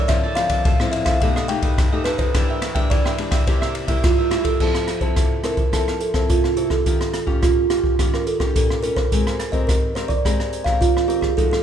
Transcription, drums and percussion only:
0.09 kick medium
0.09 cross-stick medium
0.09 ride medium
0.37 cross-stick medium
0.37 ride medium
0.49 kick medium
0.49 ride medium
0.65 kick medium
0.65 ride soft
0.80 cross-stick medium
0.93 ride soft
1.06 kick medium
1.06 cross-stick medium
1.06 ride medium
1.21 kick medium
1.21 ride soft
1.36 cross-stick medium
1.49 ride medium
1.62 kick medium
1.62 ride soft
1.78 kick medium
1.78 cross-stick medium
1.78 ride medium
2.05 cross-stick medium
2.05 ride soft
2.19 kick medium
2.19 ride soft
2.34 kick medium
2.34 cross-stick medium
2.34 ride medium
2.62 cross-stick medium
2.62 ride medium
2.75 kick medium
2.75 ride soft
2.91 kick medium
2.91 ride medium
3.06 cross-stick medium
3.18 ride medium
3.32 kick medium
3.32 cross-stick medium
3.32 ride medium
3.47 kick medium
3.47 ride medium
3.62 cross-stick medium
3.75 ride medium
3.88 kick medium
3.88 ride medium
4.04 kick medium
4.04 cross-stick medium
4.04 ride medium
4.31 cross-stick medium
4.31 ride soft
4.45 kick medium
4.45 ride soft
4.60 kick medium
4.60 crash medium
4.75 cross-stick medium
4.75 closed hi-hat soft
4.88 cross-stick medium
4.88 closed hi-hat soft
5.01 kick medium
5.01 closed hi-hat soft
5.16 kick medium
5.16 cross-stick medium
5.16 closed hi-hat medium
5.44 cross-stick medium
5.44 closed hi-hat soft
5.57 kick medium
5.57 closed hi-hat soft
5.73 kick medium
5.73 cross-stick medium
5.73 closed hi-hat medium
5.88 cross-stick medium
5.88 closed hi-hat soft
6.01 closed hi-hat soft
6.14 kick medium
6.14 cross-stick medium
6.14 closed hi-hat soft
6.30 kick medium
6.30 closed hi-hat medium
6.44 cross-stick medium
6.57 closed hi-hat soft
6.70 kick medium
6.70 cross-stick medium
6.86 kick medium
6.86 closed hi-hat medium
7.01 cross-stick medium
7.01 closed hi-hat soft
7.14 cross-stick medium
7.14 closed hi-hat medium
7.27 kick medium
7.43 kick medium
7.43 cross-stick medium
7.43 closed hi-hat medium
7.70 cross-stick medium
7.70 closed hi-hat soft
7.84 kick medium
7.99 kick medium
7.99 cross-stick medium
7.99 closed hi-hat medium
8.14 cross-stick medium
8.27 closed hi-hat medium
8.40 kick medium
8.40 cross-stick medium
8.56 kick medium
8.56 closed hi-hat medium
8.70 cross-stick medium
8.83 closed hi-hat medium
8.96 kick medium
8.96 cross-stick medium
9.12 kick medium
9.12 closed hi-hat medium
9.27 cross-stick medium
9.27 closed hi-hat soft
9.40 cross-stick medium
9.40 closed hi-hat medium
9.53 kick medium
9.53 closed hi-hat soft
9.69 kick medium
9.69 cross-stick medium
9.69 closed hi-hat medium
9.96 cross-stick medium
9.96 closed hi-hat soft
10.09 kick medium
10.09 closed hi-hat soft
10.25 kick medium
10.25 cross-stick medium
10.25 closed hi-hat medium
10.40 cross-stick medium
10.40 closed hi-hat soft
10.53 closed hi-hat soft
10.66 kick medium
10.66 cross-stick medium
10.66 closed hi-hat soft
10.82 kick medium
10.82 closed hi-hat medium
10.97 cross-stick medium
11.10 closed hi-hat soft
11.22 kick medium
11.22 cross-stick medium
11.38 kick medium
11.38 closed hi-hat medium
11.53 cross-stick medium
11.53 closed hi-hat soft

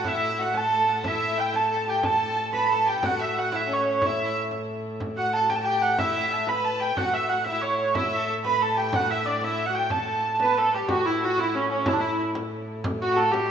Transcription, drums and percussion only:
0.04 frame drum medium
0.20 frame drum soft
0.54 frame drum medium
0.70 frame drum soft
1.04 frame drum medium
1.21 frame drum soft
1.54 frame drum medium
1.70 frame drum soft
2.03 frame drum medium
2.53 frame drum medium
2.71 frame drum soft
2.86 frame drum soft
3.03 frame drum medium
3.36 frame drum soft
3.52 frame drum medium
3.68 frame drum soft
4.02 frame drum medium
4.35 frame drum soft
4.51 frame drum medium
4.68 frame drum soft
5.00 frame drum medium
5.34 frame drum soft
5.50 frame drum medium
5.66 frame drum soft
5.98 frame drum medium
6.31 frame drum soft
6.47 frame drum medium
6.97 frame drum medium
7.31 frame drum soft
7.46 frame drum medium
7.63 frame drum soft
7.95 frame drum medium
8.28 frame drum soft
8.45 frame drum medium
8.61 frame drum soft
8.93 frame drum medium
9.41 frame drum medium
9.58 frame drum soft
9.90 frame drum medium
10.40 frame drum medium
10.56 frame drum soft
10.72 frame drum soft
10.89 frame drum medium
11.22 frame drum soft
11.38 frame drum medium
11.53 frame drum soft
11.86 frame drum medium
12.19 frame drum soft
12.35 frame drum medium
12.52 frame drum soft
12.84 frame drum loud
13.17 frame drum soft
13.34 frame drum medium

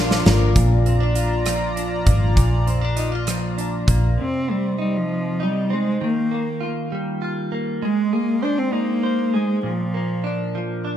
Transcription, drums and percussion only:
0.11 snare medium
0.26 snare loud
0.56 kick medium
0.56 closed hi-hat medium
0.86 closed hi-hat soft
1.15 closed hi-hat medium
1.46 cross-stick medium
1.46 closed hi-hat medium
1.77 closed hi-hat soft
2.07 kick medium
2.07 closed hi-hat medium
2.37 kick medium
2.37 closed hi-hat medium
2.67 closed hi-hat soft
2.97 closed hi-hat medium
3.27 cross-stick medium
3.27 closed hi-hat medium
3.58 closed hi-hat soft
3.88 kick medium
3.88 closed hi-hat medium

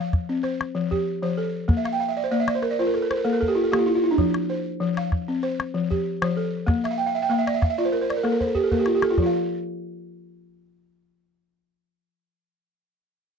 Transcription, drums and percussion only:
0.13 calabash thump medium
0.13 calabash click soft
0.44 calabash click soft
0.61 calabash click soft
0.92 calabash thump soft
1.69 calabash thump medium
1.85 calabash click medium
2.48 calabash click medium
2.63 calabash click soft
2.94 calabash click soft
3.11 calabash click medium
3.42 calabash thump soft
3.73 calabash click medium
4.18 calabash thump medium
4.34 calabash click medium
4.97 calabash click medium
5.12 calabash thump medium
5.12 calabash click soft
5.43 calabash click soft
5.60 calabash click medium
5.91 calabash thump medium
6.22 calabash click medium
6.68 calabash thump medium
6.68 calabash click soft
6.85 calabash click medium
7.31 calabash click soft
7.47 calabash click medium
7.62 calabash thump medium
7.62 calabash click soft
8.10 calabash click soft
8.25 calabash click soft
8.41 calabash thump soft
8.55 calabash thump soft
8.72 calabash thump medium
8.86 calabash click soft
9.02 calabash click medium
9.18 calabash thump medium

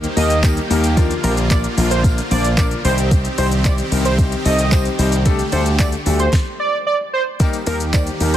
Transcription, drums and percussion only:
0.04 closed hi-hat medium
0.04 shaker medium
0.17 open hi-hat medium
0.17 tambourine medium
0.17 shaker soft
0.30 closed hi-hat medium
0.30 shaker medium
0.44 kick loud
0.44 clap loud
0.44 closed hi-hat medium
0.44 tambourine loud
0.44 shaker medium
0.57 closed hi-hat medium
0.57 shaker medium
0.71 open hi-hat medium
0.71 tambourine medium
0.71 shaker medium
0.84 closed hi-hat medium
0.84 tambourine soft
0.84 shaker medium
0.97 kick loud
0.97 closed hi-hat medium
0.97 tambourine soft
0.97 shaker medium
1.11 closed hi-hat soft
1.11 shaker soft
1.24 open hi-hat medium
1.24 tambourine medium
1.24 shaker medium
1.37 closed hi-hat medium
1.37 tambourine soft
1.37 shaker medium
1.51 kick loud
1.51 clap loud
1.51 closed hi-hat medium
1.51 tambourine medium
1.51 shaker medium
1.64 closed hi-hat medium
1.64 shaker medium
1.77 open hi-hat medium
1.77 tambourine soft
1.77 shaker medium
1.91 closed hi-hat medium
1.91 shaker medium
2.04 kick loud
2.04 closed hi-hat medium
2.04 tambourine medium
2.04 shaker medium
2.18 closed hi-hat medium
2.18 shaker medium
2.31 open hi-hat medium
2.31 tambourine soft
2.31 shaker soft
2.44 closed hi-hat medium
2.44 shaker medium
2.58 kick loud
2.58 clap loud
2.58 closed hi-hat medium
2.58 tambourine loud
2.58 shaker medium
2.71 closed hi-hat medium
2.71 shaker medium
2.85 open hi-hat medium
2.85 tambourine medium
2.85 shaker medium
2.98 closed hi-hat medium
2.98 tambourine soft
2.98 shaker medium
3.11 kick loud
3.11 closed hi-hat medium
3.11 tambourine soft
3.11 shaker medium
3.25 closed hi-hat soft
3.25 shaker soft
3.38 open hi-hat medium
3.38 tambourine medium
3.38 shaker medium
3.52 closed hi-hat medium
3.52 tambourine soft
3.52 shaker medium
3.65 kick loud
3.65 clap loud
3.65 closed hi-hat medium
3.65 tambourine medium
3.65 shaker medium
3.78 closed hi-hat medium
3.78 shaker medium
3.92 open hi-hat medium
3.92 tambourine soft
3.92 shaker medium
4.05 closed hi-hat medium
4.05 tambourine soft
4.05 shaker medium
4.18 kick loud
4.18 closed hi-hat medium
4.18 tambourine medium
4.18 shaker medium
4.32 closed hi-hat medium
4.32 shaker medium
4.45 open hi-hat medium
4.45 tambourine medium
4.45 shaker medium
4.59 closed hi-hat medium
4.59 shaker medium
4.72 kick loud
4.72 clap loud
4.72 closed hi-hat medium
4.72 tambourine loud
4.72 shaker medium
4.85 closed hi-hat medium
4.85 shaker medium
4.99 open hi-hat medium
4.99 tambourine medium
4.99 shaker medium
5.12 closed hi-hat medium
5.12 shaker medium
5.26 kick loud
5.26 closed hi-hat medium
5.26 tambourine soft
5.26 shaker medium
5.39 closed hi-hat medium
5.39 shaker medium
5.52 open hi-hat medium
5.52 tambourine medium
5.52 shaker medium
5.66 closed hi-hat medium
5.66 shaker medium
5.79 kick loud
5.79 clap loud
5.79 closed hi-hat medium
5.79 tambourine medium
5.79 shaker medium
5.92 closed hi-hat medium
5.92 shaker medium
6.06 open hi-hat medium
6.06 tambourine soft
6.06 shaker medium
6.20 closed hi-hat medium
6.20 tambourine soft
6.20 shaker medium
6.33 kick loud
6.33 snare medium
7.40 kick loud
7.40 closed hi-hat medium
7.40 tambourine soft
7.40 shaker medium
7.53 closed hi-hat medium
7.53 tambourine soft
7.53 shaker medium
7.67 open hi-hat medium
7.67 tambourine medium
7.67 shaker medium
7.80 closed hi-hat medium
7.80 shaker medium
7.93 kick loud
7.93 clap loud
7.93 closed hi-hat medium
7.93 tambourine medium
7.93 shaker medium
8.07 closed hi-hat medium
8.07 shaker medium
8.20 open hi-hat medium
8.20 tambourine soft
8.20 shaker medium
8.34 closed hi-hat medium
8.34 shaker medium

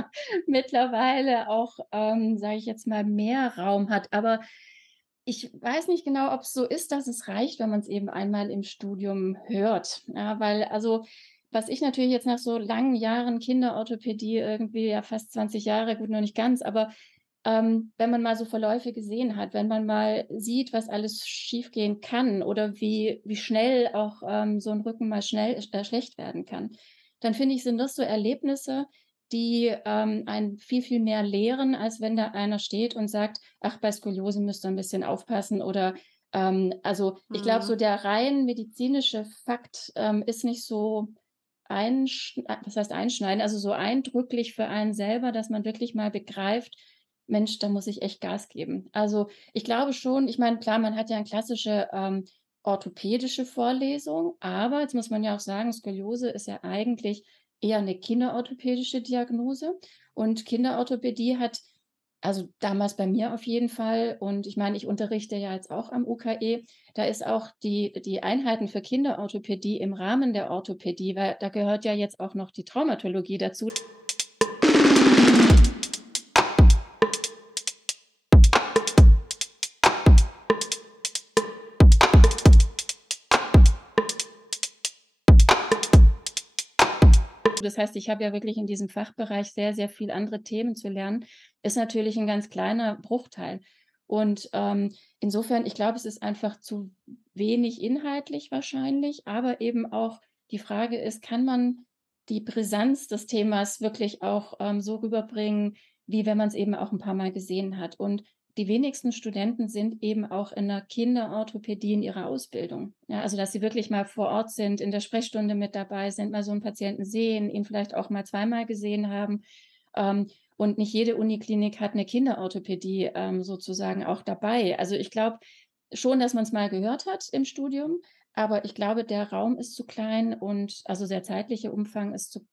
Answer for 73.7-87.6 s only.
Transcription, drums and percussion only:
73.76 closed hi-hat medium
74.09 closed hi-hat medium
74.20 closed hi-hat medium
74.41 cross-stick medium
74.41 closed hi-hat medium
74.63 snare medium
74.69 snare medium
74.75 snare medium
74.80 snare medium
74.85 snare medium
74.90 snare medium
74.96 snare medium
74.96 closed hi-hat medium
75.01 snare medium
75.06 snare medium
75.12 snare medium
75.18 snare medium
75.23 snare medium
75.28 snare loud
75.28 closed hi-hat medium
75.28 open hi-hat medium
75.34 snare medium
75.34 closed hi-hat medium
75.40 snare loud
75.40 closed hi-hat medium
75.45 snare medium
75.50 kick loud
75.50 closed hi-hat medium
75.57 closed hi-hat medium
75.64 closed hi-hat medium
75.83 closed hi-hat medium
75.94 closed hi-hat medium
76.15 closed hi-hat medium
76.37 clap loud
76.37 closed hi-hat medium
76.59 kick medium
76.70 closed hi-hat medium
77.02 cross-stick loud
77.14 closed hi-hat medium
77.24 closed hi-hat medium
77.57 closed hi-hat medium
77.67 closed hi-hat medium
77.89 closed hi-hat medium
78.32 kick medium
78.44 closed hi-hat medium
78.54 clap loud
78.76 cross-stick loud
78.76 closed hi-hat medium
78.87 closed hi-hat medium
78.98 kick loud
78.98 closed hi-hat medium
79.31 closed hi-hat medium
79.41 closed hi-hat medium
79.63 closed hi-hat medium
79.85 clap loud
79.85 closed hi-hat medium
80.06 kick medium
80.18 closed hi-hat medium
80.50 cross-stick medium
80.61 closed hi-hat medium
80.72 closed hi-hat medium
81.05 closed hi-hat medium
81.15 closed hi-hat medium
81.37 cross-stick loud
81.37 closed hi-hat medium
81.80 kick medium
81.92 closed hi-hat medium
82.02 clap loud
82.14 kick loud
82.24 cross-stick loud
82.24 closed hi-hat medium
82.24 open hi-hat medium
82.31 closed hi-hat medium
82.38 closed hi-hat medium
82.46 kick loud
82.46 closed hi-hat medium
82.53 closed hi-hat medium
82.60 closed hi-hat medium
82.79 closed hi-hat medium
82.89 closed hi-hat medium
83.11 closed hi-hat medium
83.33 clap loud
83.33 closed hi-hat medium
83.54 kick medium
83.66 closed hi-hat medium
83.98 cross-stick medium
84.09 closed hi-hat medium
84.20 closed hi-hat medium
84.53 closed hi-hat medium
84.63 closed hi-hat medium
84.85 closed hi-hat medium
85.28 kick medium
85.40 closed hi-hat medium
85.50 clap loud
85.72 cross-stick medium
85.72 closed hi-hat medium
85.83 closed hi-hat medium
85.93 kick loud
85.93 closed hi-hat medium
86.27 closed hi-hat medium
86.37 closed hi-hat medium
86.59 closed hi-hat medium
86.80 clap loud
86.80 closed hi-hat medium
87.02 kick medium
87.14 closed hi-hat medium
87.46 cross-stick loud
87.57 closed hi-hat medium

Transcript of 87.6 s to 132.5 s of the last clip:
Das heißt, ich habe ja wirklich in diesem Fachbereich sehr, sehr viel andere Themen zu lernen. Ist natürlich ein ganz kleiner Bruchteil. Und ähm, insofern, ich glaube, es ist einfach zu wenig inhaltlich wahrscheinlich, aber eben auch die Frage ist, kann man die Brisanz des Themas wirklich auch ähm, so rüberbringen, wie wenn man es eben auch ein paar Mal gesehen hat. Und die wenigsten Studenten sind eben auch in der Kinderorthopädie in ihrer Ausbildung. Ja, also dass sie wirklich mal vor Ort sind, in der Sprechstunde mit dabei sind, mal so einen Patienten sehen, ihn vielleicht auch mal zweimal gesehen haben. Ähm, und nicht jede Uniklinik hat eine Kinderorthopädie ähm, sozusagen auch dabei. Also ich glaube schon, dass man es mal gehört hat im Studium, aber ich glaube, der Raum ist zu klein und also der zeitliche Umfang ist zu,